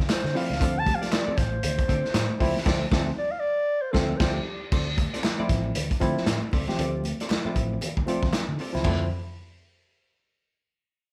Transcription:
0.00 muted hollow-body jazz guitar stroke, snare
0.09 C5, muted hollow-body jazz guitar stroke, snare, clap, closed hi-hat
0.24 D3, snare, high conga
0.34 F3 A3 C4 E4 F4 A4 D5 F5, open hi-hat
0.49 C#2, muted hollow-body jazz guitar stroke, snare, low conga
0.60 D2 F3 A3 C4 D4 F4 A4 D5, kick, closed hi-hat, muted conga
0.79 A5
0.86 F3 A3 C4 G4, muted hollow-body jazz guitar stroke, kick, closed hi-hat, muted conga, high conga
0.95 F5
1.02 C4 F4 A4 D5, snare, closed hi-hat
1.11 D5, snare, clap, closed hi-hat, muted conga, high conga
1.27 C4 F4 A4 D5, muted fingered electric bass stroke
1.37 A1 C5, muted hollow-body jazz guitar stroke, kick, snare, closed hi-hat, muted conga
1.52 muted hollow-body jazz guitar stroke, high conga
1.63 D2, muted hollow-body jazz guitar stroke, closed hi-hat, high conga, low conga
1.78 muted hollow-body jazz guitar stroke, kick, closed hi-hat
1.88 D3 C4 F4 A4 D5, kick, closed hi-hat, high conga
2.04 muted hollow-body jazz guitar stroke, snare
2.14 A2, muted hollow-body jazz guitar stroke, snare, clap, closed hi-hat, muted conga
2.29 high conga
2.40 C#2 F3 A3 C4 E4 F4 A4 D5, kick, open hi-hat
2.55 muted hollow-body jazz guitar stroke, snare, low conga
2.65 D2 F3 A3 C4 F4 A4 D5, kick, snare, crash
2.91 D2 F3 A3 C4 F4 A4 D5, kick, snare
3.18 D5
3.31 F5
3.40 D5
3.82 C5
3.92 D2 F3 A3 C4 F4 A4 D5, kick, snare
4.17 D2 F3 A3 C4 F4 A4 C5, kick, snare, crash
4.21 D5
4.33 G4
4.72 D2 C4 F4 A4 D5, kick, crash, muted conga
4.97 muted hollow-body jazz guitar stroke, kick, closed hi-hat, muted conga, high conga
5.14 C4 F4 A4 D5, snare, closed hi-hat
5.23 snare, clap, closed hi-hat, muted conga, high conga
5.38 F3 A3 C4 E4 F4 A4 D5, muted fingered electric bass stroke
5.49 A1, muted hollow-body jazz guitar stroke, kick, snare, closed hi-hat, muted conga
5.64 muted hollow-body jazz guitar stroke, high conga
5.75 D2, muted hollow-body jazz guitar stroke, closed hi-hat, muted conga, low conga
5.91 muted hollow-body jazz guitar stroke, kick, closed hi-hat
6.00 D3 F3 A3 C4 E4 F4 A4 D5, kick, closed hi-hat, muted conga, high conga
6.17 muted hollow-body jazz guitar stroke, snare
6.26 A2, muted hollow-body jazz guitar stroke, snare, clap, closed hi-hat
6.43 high conga
6.52 C#2 C4 F4 A4 D5, kick, open hi-hat, muted conga
6.67 F3 A3 C4 G4, muted hollow-body jazz guitar stroke, snare, low conga
6.78 D2 C4 F4 A4 D5, closed hi-hat
7.04 muted hollow-body jazz guitar stroke, closed hi-hat, muted conga, high conga
7.20 C4 F4 A4 D5, snare, closed hi-hat
7.30 snare, clap, closed hi-hat, high conga
7.44 F3 A3 C4 E4 F4 A4 D5, muted fingered electric bass stroke
7.55 A1, muted hollow-body jazz guitar stroke, kick, closed hi-hat, muted conga
7.70 muted hollow-body jazz guitar stroke, high conga
7.81 muted hollow-body jazz guitar stroke, closed hi-hat, low conga
7.97 D2, muted hollow-body jazz guitar stroke, kick
8.06 F3 A3 C4 F4 A4 D5, closed hi-hat, high conga
8.23 D2, muted hollow-body jazz guitar stroke, kick, snare
8.33 snare, clap, closed hi-hat, muted conga
8.49 D3, high conga
8.59 C4 F4 A4 D5, open hi-hat
8.73 C#2 F3 A3 C4 E4, snare, low conga
8.84 D2 F3 A3 C4 E4 F4 A4 D5, kick, clap, floor tom, crash, high conga

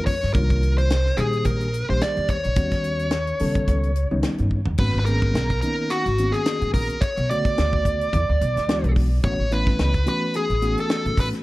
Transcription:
Already playing: F2 D#3 G#3 B3 C#4 F4
0.06 C#5, kick, open hi-hat
0.23 G2, snare
0.34 C2 D#3 G3 A#3 D4 F4 A#4, kick, closed hi-hat
0.50 kick, closed hi-hat
0.63 closed hi-hat
0.78 C5, closed hi-hat
0.90 snare, closed hi-hat
1.06 snare
1.17 A#2 D#3 G3 A#3 D4 G4 G#4, closed hi-hat
1.33 closed hi-hat
1.45 A#1 A#4, kick, closed hi-hat
1.60 closed hi-hat
1.74 closed hi-hat
1.89 A#1 D#3 G3 A#3 D4 G4 C5
2.01 D5, snare, closed hi-hat
2.17 D#2, closed hi-hat
2.28 C#5, kick, closed hi-hat
2.44 A#1, closed hi-hat
2.56 D#2 D#3 G3 B3 C#4 F#4, kick, closed hi-hat
2.71 kick, snare, closed hi-hat
2.84 closed hi-hat
2.99 closed hi-hat
3.11 snare, closed hi-hat
3.27 closed hi-hat
3.39 C#3 D#3 G3 B3 C#4 A4, open hi-hat
3.55 kick, closed hi-hat
3.68 C#2, kick, closed hi-hat
3.83 closed hi-hat
3.95 closed hi-hat
4.11 C#2 D#3 G3 B3 C#4 D#4
4.23 snare, closed hi-hat
4.38 G2, closed hi-hat
4.51 kick
4.66 D#2, floor tom
4.78 G#1 D#3 A#3 B3 C#4 F#4 B4, kick, crash
4.94 G#1
4.99 B4
5.05 D#3 A#3 B3 C#4 G#4 A#4, closed hi-hat
5.22 kick
5.34 B1, snare, closed hi-hat
5.50 kick, closed hi-hat
5.61 D#3 A#3 B3 C#4 D#4 A#4, closed hi-hat
5.90 F#4, closed hi-hat
6.06 G#1, closed hi-hat
6.18 D#3 A#3 B3 C#4 F#4, closed hi-hat
6.32 G#4, closed hi-hat
6.46 snare, closed hi-hat
6.61 G#2, closed hi-hat
6.74 A#1 A#4, kick, open hi-hat
6.89 closed hi-hat
7.01 C#5, muted upright bass stroke, kick, closed hi-hat
7.17 B1, closed hi-hat
7.30 C#3 D3 A3 B3 F#4 D5, closed hi-hat
7.45 muted upright bass stroke, kick, closed hi-hat
7.58 D2, snare, closed hi-hat
7.73 kick
7.85 kick, closed hi-hat
8.01 closed hi-hat
8.13 E2, kick, closed hi-hat
8.29 D2
8.41 B1, closed hi-hat
8.56 D2, snare, closed hi-hat
8.68 E3 G#3 B3 D4 F#4, snare, closed hi-hat
8.84 B1, closed hi-hat
8.96 kick, open hi-hat
9.24 A1 E3 A3 B3 C#4 F#4 C#5, kick, closed hi-hat
9.39 A1
9.51 E3 A3 B3 C#4 E4 B4, closed hi-hat
9.67 kick, snare
9.79 C#2, snare, closed hi-hat
9.94 kick, closed hi-hat
10.06 E3 A3 B3 C#4 F#4 B4, closed hi-hat
10.34 G#4, closed hi-hat
10.50 A1, closed hi-hat
10.62 E3 A3 B3 C#4 F#4, closed hi-hat
10.77 A4, closed hi-hat
10.90 snare, closed hi-hat
11.05 A2, closed hi-hat
11.17 A2 B4, kick, open hi-hat
11.33 snare, closed hi-hat

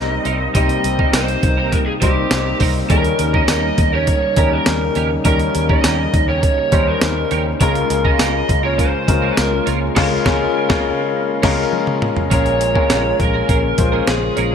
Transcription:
Already playing: C2 C3 G3 A#3 C4 D#4 A#4 D#5
0.10 muted clean electric guitar stroke
0.25 C2 C4 D#4 A#4, closed hi-hat
0.40 muted clean electric guitar stroke
0.54 C2 C3 G3 C4 D#4 G4 A#4 D#5, kick, closed hi-hat
0.69 muted clean electric guitar stroke, closed hi-hat
0.84 C2, muted clean electric guitar stroke, closed hi-hat
0.99 C4 D#4 A#4, kick
1.13 C2 C4 D#4 A#4 C5, snare, closed hi-hat, tambourine
1.28 muted clean electric guitar stroke, closed hi-hat
1.43 C2, muted clean electric guitar stroke, kick, closed hi-hat
1.57 C4 D#4 A#4
1.72 A#4, muted clean electric guitar stroke, kick, closed hi-hat
1.86 G#4, muted clean electric guitar stroke
2.01 C2 G3 C4 D#4 G4 A#4 C5, kick, closed hi-hat
2.16 muted clean electric guitar stroke
2.31 C2, snare, closed hi-hat, tambourine
2.45 muted clean electric guitar stroke
2.60 C2 C4 D#4 A#4, kick, open hi-hat
2.75 muted clean electric guitar stroke
2.89 D#2 C#3 D#3 G3 C#4 D#4 G4 G#4 A#4, kick, closed hi-hat
2.97 A#4
3.04 muted clean electric guitar stroke, closed hi-hat
3.19 D#2, muted clean electric guitar stroke, closed hi-hat
3.33 C#4 G4 A#4 D#5, kick
3.48 D#2 C#4 G4 A#4, snare, closed hi-hat, tambourine
3.63 muted clean electric guitar stroke
3.78 D#2, muted clean electric guitar stroke, kick, closed hi-hat
3.93 C#4 G4 A#4 C#5
4.07 C#5, muted clean electric guitar stroke, kick, closed hi-hat
4.22 muted clean electric guitar stroke
4.36 D#2 G3 C#4 D#4 G4 A#4, kick, closed hi-hat
4.52 A#4, muted clean electric guitar stroke
4.66 D#2, snare, closed hi-hat, tambourine
4.81 muted clean electric guitar stroke
4.95 D#2 C#4 G4 A#4, closed hi-hat
5.11 muted clean electric guitar stroke
5.25 D#2 D#3 G3 C#4 D#4 G4 A#4, kick, closed hi-hat
5.39 muted clean electric guitar stroke, closed hi-hat
5.54 D#2, muted clean electric guitar stroke, closed hi-hat
5.69 C#4 G4 A#4 D#5, kick
5.84 D#2 C#4 G4 A#4, snare, closed hi-hat, tambourine
5.99 muted clean electric guitar stroke
6.14 D#2, muted clean electric guitar stroke, kick, closed hi-hat
6.29 C#4 G4 A#4 C#5
6.43 C#5, muted clean electric guitar stroke, kick, closed hi-hat
6.58 muted clean electric guitar stroke
6.72 D#2 G3 C#4 D#4 G4 A#4 C5, kick, closed hi-hat
6.87 A#4, muted clean electric guitar stroke
7.01 D#2, snare, closed hi-hat, tambourine
7.17 muted clean electric guitar stroke
7.31 D#2 C#4 G4 A#4, closed hi-hat
7.46 muted clean electric guitar stroke
7.60 C#2 C#3 G#3 A#3 C#4 F4 A#4, kick, closed hi-hat
7.75 muted clean electric guitar stroke, closed hi-hat
7.90 C#2, muted clean electric guitar stroke, closed hi-hat
8.04 C#4 F4 A#4 D#5, kick
8.19 C#2 C#4 F4 A#4, snare, closed hi-hat, tambourine
8.34 muted clean electric guitar stroke
8.49 C#2, muted clean electric guitar stroke, kick, closed hi-hat
8.63 C#4 F4 A#4 C#5
8.78 C#4 F4 A#4 C5, kick, closed hi-hat
8.93 muted clean electric guitar stroke
9.07 C#2 G#3 C#4 F4 A#4, muted clean electric guitar stroke, kick, closed hi-hat
9.22 C#4 F4 A#4
9.37 C#2 A#4, snare, closed hi-hat, tambourine
9.52 muted clean electric guitar stroke
9.66 C#2 C#4 F4 A#4, closed hi-hat
9.81 muted clean electric guitar stroke
9.95 C#2 C#3 G#3 C#4 F4 A#4, kick, snare, crash
10.25 C#2 C#3 G#3 C#4 F4 A#4, kick, snare
10.69 C#2 C#3 G#3 C#4 F4 A#4, kick, snare
11.42 C#2 G#3 C#4 F4 A#4, kick, snare, crash
11.73 high tom
11.87 mid tom
12.02 mid tom
12.17 floor tom
12.30 A#1 A#2 C#3 G#3 A#3 C#4 F4 G#4 A#4 C#5, kick, closed hi-hat
12.46 muted clean electric guitar stroke, closed hi-hat
12.60 muted clean electric guitar stroke, closed hi-hat
12.75 G#3 C#4 F4 G#4 A#4, kick
12.90 A#1 C#4 G#4 A#4, snare, closed hi-hat
13.05 muted clean electric guitar stroke
13.19 A#1 A#4, muted clean electric guitar stroke, kick, closed hi-hat
13.33 C#4 G#4 A#4
13.48 A#1 C#4 G#4 A#4, kick, closed hi-hat
13.63 muted clean electric guitar stroke
13.77 A#1 G#3 C#4 F4 C5, muted clean electric guitar stroke, kick, closed hi-hat
13.92 C#4 G#4 A#4
14.07 A#1 G#4, snare, closed hi-hat
14.22 muted clean electric guitar stroke
14.37 A#1 C#4 G#4 A#4, closed hi-hat
14.51 muted clean electric guitar stroke

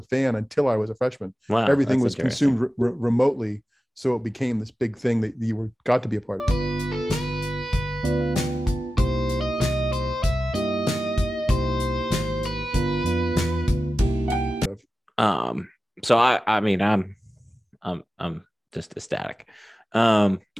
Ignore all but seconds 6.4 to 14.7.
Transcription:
Already playing: D5
6.47 G1 B3 D4 F4 B4, kick, closed hi-hat
6.79 closed hi-hat
6.92 A4
7.10 G1 B4, snare, closed hi-hat
7.42 closed hi-hat
7.73 G1, kick, closed hi-hat
8.03 D2 B3 D4 F4 B4 D5, closed hi-hat
8.21 F5
8.35 G5, snare, closed hi-hat
8.66 A5, kick, closed hi-hat
8.97 C2 A#3 D#4 E4 G4 C5, kick, closed hi-hat
9.29 closed hi-hat
9.41 D#5
9.60 C2 D#5, snare, closed hi-hat
9.93 C5, closed hi-hat
10.23 C2 E5, kick, closed hi-hat
10.54 G2 A#3 D#4 E4 G4 D#5, closed hi-hat
10.87 snare, closed hi-hat
11.18 kick, closed hi-hat
11.48 C2 A#3 D#4 E4 G4 C5, kick, closed hi-hat
11.80 closed hi-hat
12.10 G#1, snare, closed hi-hat
12.43 B4, closed hi-hat
12.73 G1 B3 D4 F4 A#4, kick, closed hi-hat
13.04 F2 B3 D4 F4 B4, closed hi-hat
13.35 E2, snare, closed hi-hat
13.67 D2, kick, closed hi-hat
13.99 C2 A#3 D#4 E4 G4, kick, ride
14.28 F#5 G5, ride
14.61 C2, snare, ride

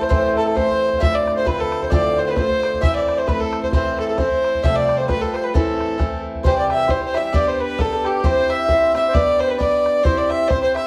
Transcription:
Already playing: A3 C4 E4
0.01 C5, bodhran
0.09 A2 E3 A3 C4 E4 C5, bodhran
0.35 A4, bodhran
0.44 A4
0.54 E3 A3 C4 E4 C5, bodhran
0.70 C5, bodhran
0.88 C5
0.93 bodhran
0.98 D2 A2 D3 A3 C4 F4 E5 F5, bodhran
1.12 D5
1.27 bodhran
1.35 C5
1.45 D3 A3 C4 F4 B4, bodhran
1.58 A4, bodhran
1.72 bodhran
1.82 C5, bodhran
1.90 D2 A2 D3 A3 C4 F4 D5, bodhran
2.16 C5
2.26 B4 C5
2.35 D3 A3 C4 F4 C5, bodhran
2.49 bodhran
2.63 D5, bodhran
2.73 bodhran
2.81 A2 E3 A3 C4 E4 E5, bodhran
2.94 D5
3.08 bodhran
3.17 C5
3.27 E3 A3 C4 E4 B4, bodhran
3.40 A4, bodhran
3.53 bodhran
3.63 C5, bodhran
3.72 A2 E3 A3 C4 E4 C5, bodhran
3.99 A4, bodhran
4.08 A4
4.18 E3 A3 C4 E4 C5, bodhran
4.31 bodhran
4.44 bodhran
4.54 bodhran
4.63 F2 C3 F3 G3 A3 F4 E5, bodhran
4.75 D5
4.89 bodhran
4.97 C5
5.08 F3 G3 A3 F4 B4, bodhran
5.21 A4, bodhran
5.34 C5, bodhran
5.44 B4
5.54 A2 E3 A3 C4 E4 A4, bodhran
5.80 bodhran
5.98 E3 A3 C4 E4, bodhran
6.12 bodhran
6.35 bodhran
6.43 C3 E3 G3 C4 G4 C5, bodhran
6.56 D5
6.70 E5, bodhran
6.78 E5
6.87 E3 G3 C4 C5, bodhran
6.91 G4
7.01 C5
7.05 C5
7.14 E3 G3 C4 G4 E5, bodhran
7.33 B3 D4 G4 B4 D5, bodhran
7.47 C5
7.59 B4
7.78 B3 D4 G4 A4 B4, bodhran
7.84 A4
7.93 A4
8.04 G4, bodhran
8.19 C5 D5
8.24 C4 E4 G4 C5, bodhran
8.50 E5, bodhran
8.68 C4 E4 G4 C5, bodhran
8.94 C4 E4 G4 C5 E5, bodhran
9.08 C5 D5
9.14 B3 D4 G4 B4 D5, bodhran
9.38 C5, bodhran
9.47 B4
9.51 B4
9.56 B3 D4 D5, bodhran
9.61 G4 B4
9.86 bodhran
10.03 C4 E4 G4 C5, bodhran
10.17 D5
10.27 E5, bodhran
10.46 C4 C5 D5
10.50 E4 G4 C5, bodhran
10.61 C5
10.75 E5, bodhran

